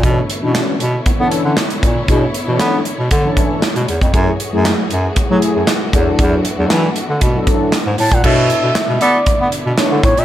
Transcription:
0.00 0.21 B2 loud
0.00 4.10 D3 medium
0.00 0.20 E3 medium
0.00 4.10 A3 medium
0.00 4.10 B3 medium
0.00 0.20 C#4 medium
0.00 0.20 D4 medium
0.00 4.10 E4 medium
0.00 0.20 A4 medium
0.00 5.89 C#5 medium
0.00 kick loud
0.00 closed hi-hat medium
0.30 closed hi-hat medium
0.42 0.60 B2 medium
0.42 0.74 E3 loud
0.42 0.74 C#4 medium
0.42 0.74 D4 medium
0.42 0.74 F#4 loud
0.55 snare loud
0.55 clap loud
0.55 closed hi-hat medium
0.80 0.98 B2 loud
0.80 closed hi-hat medium
1.06 1.12 B3 soft
1.06 kick loud
1.06 closed hi-hat medium
1.19 1.56 E3 loud
1.19 1.28 B3 loud
1.19 1.56 C#4 medium
1.19 1.56 D4 medium
1.19 1.56 A4 loud
1.31 closed hi-hat medium
1.45 1.53 D3 medium
1.57 snare loud
1.57 clap medium
1.57 closed hi-hat medium
1.70 closed hi-hat medium
1.83 2.01 A#2 medium
1.83 kick loud
1.83 closed hi-hat medium
2.08 2.26 B2 loud
2.08 2.25 E3 medium
2.08 2.25 C#4 medium
2.08 2.25 D4 medium
2.08 2.25 G#4 medium
2.08 kick loud
2.08 closed hi-hat medium
2.34 closed hi-hat medium
2.47 2.56 B2 medium
2.47 2.79 E3 loud
2.47 2.79 C#4 medium
2.47 2.80 D4 medium
2.47 2.80 A4 loud
2.60 2.78 B3 loud
2.60 snare loud
2.60 clap medium
2.60 closed hi-hat medium
2.85 closed hi-hat medium
2.99 3.07 B2 medium
3.11 3.29 D3 loud
3.11 kick loud
3.11 closed hi-hat medium
3.24 3.61 E3 loud
3.24 3.61 C#4 loud
3.24 3.62 D4 medium
3.24 3.62 A4 loud
3.37 kick medium
3.37 closed hi-hat medium
3.62 snare loud
3.62 clap medium
3.62 closed hi-hat medium
3.76 3.84 B2 loud
3.76 closed hi-hat medium
3.88 3.98 E2 medium
3.88 closed hi-hat medium
4.01 4.10 F2 medium
4.01 kick medium
4.01 closed hi-hat medium
4.13 4.32 F#2 loud
4.13 8.20 E3 medium
4.13 4.30 F#3 medium
4.13 4.30 A3 medium
4.13 8.20 A3 medium
4.13 4.30 E4 medium
4.13 8.20 F#4 medium
4.13 5.91 G#4 medium
4.13 4.30 G#4 medium
4.13 kick loud
4.13 closed hi-hat medium
4.40 closed hi-hat medium
4.53 4.71 F#2 loud
4.53 4.84 F#3 medium
4.53 4.84 A3 medium
4.53 4.85 E4 medium
4.53 4.85 G#4 loud
4.65 snare loud
4.65 clap loud
4.65 closed hi-hat medium
4.91 5.09 F#2 medium
4.91 closed hi-hat medium
5.16 5.22 F#3 soft
5.16 kick loud
5.16 closed hi-hat medium
5.29 5.66 F#3 medium
5.29 5.38 F#3 loud
5.29 5.67 A3 loud
5.29 5.67 E4 medium
5.29 5.67 G#4 loud
5.42 closed hi-hat medium
5.56 5.64 F#2 medium
5.67 snare loud
5.67 clap medium
5.67 closed hi-hat medium
5.93 6.11 E2 loud
5.93 6.44 F#3 loud
5.93 8.21 B3 medium
5.93 8.21 D4 medium
5.93 6.44 D4 medium
5.93 6.45 E4 medium
5.93 6.45 A4 loud
5.93 kick loud
5.93 closed hi-hat medium
6.19 6.37 E2 loud
6.19 kick loud
6.19 closed hi-hat medium
6.45 closed hi-hat medium
6.58 6.72 E2 loud
6.58 6.90 F#3 medium
6.58 6.90 D4 medium
6.58 6.90 E4 medium
6.58 6.90 A4 loud
6.70 6.88 E3 loud
6.70 snare loud
6.70 clap medium
6.70 closed hi-hat medium
6.96 closed hi-hat medium
7.09 7.18 D3 medium
7.21 7.39 B2 medium
7.21 kick medium
7.21 closed hi-hat medium
7.35 7.72 F#3 loud
7.35 7.72 D4 medium
7.35 7.72 E4 medium
7.35 7.72 A4 loud
7.47 kick medium
7.47 closed hi-hat medium
7.72 snare loud
7.72 clap medium
7.72 closed hi-hat medium
7.86 7.95 G#2 medium
7.98 8.08 A2 medium
7.98 8.14 A5 loud
7.98 open hi-hat medium
8.11 8.20 A#2 medium
8.11 8.27 F#5 loud
8.11 kick medium
8.11 closed hi-hat medium
8.24 8.51 B2 loud
8.24 10.25 D3 medium
8.24 10.25 A3 medium
8.24 8.67 B3 medium
8.24 10.25 B3 medium
8.24 8.67 D4 medium
8.24 10.25 D4 medium
8.24 8.67 E4 medium
8.24 8.36 E4 medium
8.24 10.25 E4 medium
8.24 8.36 F#4 medium
8.24 8.67 A4 medium
8.24 8.36 A4 medium
8.24 8.68 C#5 medium
8.24 9.01 E5 loud
8.24 kick loud
8.24 crash loud
8.50 closed hi-hat medium
8.63 8.72 B2 medium
8.75 snare loud
8.75 clap loud
8.75 closed hi-hat medium
8.89 8.97 B2 loud
9.01 9.19 B3 loud
9.01 9.17 E4 medium
9.01 9.17 F#4 medium
9.01 9.17 A4 loud
9.01 9.49 D5 medium
9.01 closed hi-hat medium
9.26 9.32 B3 medium
9.26 kick loud
9.26 closed hi-hat medium
9.40 9.48 B3 loud
9.52 closed hi-hat medium
9.65 9.74 B2 loud
9.78 9.99 B3 medium
9.78 9.99 D4 medium
9.78 9.99 E4 medium
9.78 10.00 A4 medium
9.78 10.00 C#5 loud
9.78 snare loud
9.78 clap medium
9.78 closed hi-hat medium
9.91 10.00 D3 medium
10.03 10.13 A2 medium
10.03 10.20 C#5 medium
10.03 kick loud
10.03 closed hi-hat medium
10.17 10.25 A#2 loud
10.17 10.25 E5 medium
10.17 closed hi-hat medium

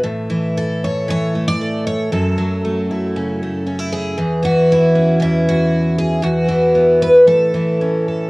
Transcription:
0.00 2.09 A2 medium
0.00 0.29 E3 medium
0.00 1.35 E4 soft
0.30 1.08 E3 medium
0.57 1.35 A4 medium
0.84 1.09 C#5 medium
1.08 2.15 E3 medium
1.08 1.47 C#5 loud
1.35 2.63 A3 soft
1.48 1.86 D5 loud
1.61 2.09 A4 soft
1.87 2.12 C#5 medium
2.12 4.15 F#2 medium
2.12 3.67 A4 medium
2.38 4.15 F#3 medium
2.65 3.41 A3 soft
2.91 3.66 E4 soft
3.16 4.15 C#3 medium
3.43 4.18 A3 soft
3.67 3.79 C#4 soft
3.79 4.17 E4 soft
3.93 4.43 G#4 medium
4.18 5.19 E2 medium
4.43 6.47 E3 medium
4.43 5.21 F#4 medium
4.72 5.21 E4 medium
4.95 6.20 C#4 soft
5.20 6.21 E2 medium
5.20 5.98 E4 medium
5.49 5.98 F#4 medium
5.98 6.23 G#4 medium
6.22 7.27 E2 medium
6.22 7.01 F#4 medium
6.49 7.53 E3 medium
6.75 7.24 B3 soft
7.02 7.27 B4 loud
7.27 8.30 A2 medium
7.27 8.07 A4 medium
7.54 8.30 E3 medium
7.81 8.30 C#4 soft
8.08 8.30 A4 soft

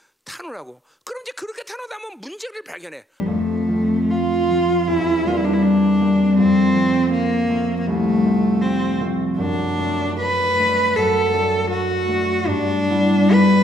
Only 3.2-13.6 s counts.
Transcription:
3.20 3.30 A#1 soft
3.20 3.67 F3 soft
3.20 3.31 A#3 soft
3.20 3.31 D4 soft
3.27 4.92 F2 soft
3.27 4.12 A3 medium
3.68 4.49 F3 soft
3.68 4.50 C4 soft
4.10 4.89 F4 medium
4.50 4.91 F3 soft
4.50 5.24 C4 soft
4.88 6.41 E2 soft
4.88 5.29 E4 medium
5.25 5.99 G3 soft
5.25 5.99 A#3 soft
5.25 6.00 C4 soft
5.25 5.38 F4 medium
5.37 5.46 E4 medium
5.44 5.55 D4 medium
5.53 5.63 E4 medium
5.62 6.37 D4 medium
6.00 6.41 G3 soft
6.00 6.41 A#3 soft
6.00 6.75 C4 soft
6.38 9.41 F2 soft
6.38 7.10 C4 medium
6.75 7.48 F3 soft
6.75 7.48 A3 soft
6.75 7.49 C4 soft
7.12 7.78 A#3 medium
7.49 8.24 F3 soft
7.49 8.24 A3 soft
7.49 8.24 C4 soft
7.80 7.88 A#3 soft
7.86 9.41 C2 soft
7.86 8.64 A3 medium
8.25 8.99 F3 soft
8.25 8.99 A3 soft
8.25 9.00 C4 soft
8.62 9.00 C4 medium
9.00 9.41 F3 soft
9.00 9.78 A3 soft
9.00 9.42 C4 soft
9.38 10.96 F#2 soft
9.38 10.16 D4 medium
9.79 10.58 A3 soft
9.79 10.59 D4 soft
10.20 10.98 B4 medium
10.59 11.32 A3 soft
10.59 11.32 D4 soft
10.96 12.51 F#2 soft
10.96 11.70 A4 medium
11.33 12.08 A3 soft
11.33 12.08 D4 soft
11.71 12.49 F#4 medium
12.08 12.51 A3 soft
12.08 13.63 D4 soft
12.47 13.63 G2 soft
12.47 13.34 D4 medium
12.89 13.63 G3 soft
12.89 13.63 B3 soft
12.89 13.63 E4 soft
13.33 13.63 B4 medium

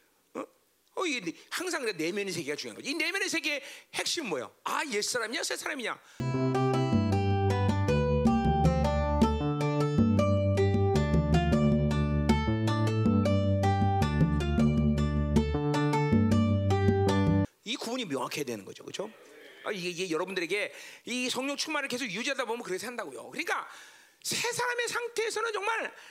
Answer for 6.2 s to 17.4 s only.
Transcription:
6.20 6.53 E4 medium
6.34 6.88 C3 loud
6.54 6.73 G4 medium
6.54 high conga soft
6.73 7.10 E4 medium
6.73 high conga soft
6.92 7.82 G2 medium
6.92 high conga medium
7.12 7.49 G4 medium
7.30 high conga soft
7.50 7.68 B3 medium
7.50 high conga soft
7.69 7.88 D4 medium
7.69 high conga medium
7.87 8.24 D2 loud
7.87 8.25 B4 medium
7.87 high conga soft
8.07 high conga soft
8.25 8.44 C2 medium
8.25 8.64 G4 medium
8.25 high conga medium
8.45 9.36 D2 medium
8.45 low conga medium
8.64 8.83 C4 medium
8.64 low conga medium
8.83 9.21 D4 medium
8.83 high conga soft
9.02 high conga soft
9.22 9.60 A4 medium
9.22 high conga loud
9.40 9.94 D3 loud
9.60 9.79 D4 medium
9.60 high conga soft
9.80 10.17 A4 medium
9.80 high conga soft
9.98 10.88 G2 loud
9.98 high conga medium
10.17 10.56 D5 medium
10.17 high conga medium
10.37 high conga soft
10.55 10.94 G4 medium
10.55 high conga soft
10.74 high conga medium
10.94 11.48 D2 medium
10.94 11.32 D4 medium
10.94 high conga soft
11.14 high conga soft
11.14 low conga medium
11.33 11.52 F4 medium
11.33 high conga soft
11.33 low conga medium
11.52 12.42 D2 loud
11.52 11.90 D5 medium
11.52 high conga medium
11.72 high conga medium
11.91 12.28 D4 medium
11.91 high conga soft
12.11 high conga soft
12.29 12.66 A4 medium
12.29 high conga loud
12.47 13.01 A2 loud
12.67 12.86 D4 medium
12.67 high conga soft
12.86 13.24 A4 medium
12.86 high conga soft
13.05 13.95 G2 loud
13.05 high conga medium
13.25 13.62 D5 medium
13.43 high conga soft
13.62 14.00 G4 medium
13.62 high conga soft
13.81 high conga medium
14.01 14.54 D2 medium
14.01 14.39 D4 medium
14.01 high conga soft
14.21 high conga soft
14.21 low conga medium
14.39 14.58 F4 medium
14.39 high conga soft
14.58 15.48 D2 loud
14.58 14.96 D5 medium
14.58 high conga medium
14.77 high conga medium
14.97 15.34 D4 medium
14.97 high conga soft
15.17 high conga soft
15.36 15.73 A4 medium
15.36 high conga medium
15.54 16.08 D3 loud
15.74 15.92 D4 medium
15.74 high conga soft
15.93 16.30 A4 medium
15.93 high conga soft
16.11 17.01 G2 medium
16.11 high conga medium
16.31 16.68 D5 medium
16.31 high conga medium
16.50 high conga soft
16.69 17.07 G4 medium
16.69 high conga soft
16.88 high conga medium
17.07 17.45 G2 loud
17.07 17.45 D4 medium
17.07 high conga soft
17.27 high conga soft
17.27 low conga medium

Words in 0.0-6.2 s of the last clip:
어? 어, 이게 항상 내면의 세계가 중요한 거지. 이 내면의 세계의 핵심 뭐야? 아, 옛 사람이냐, 새 사람이냐?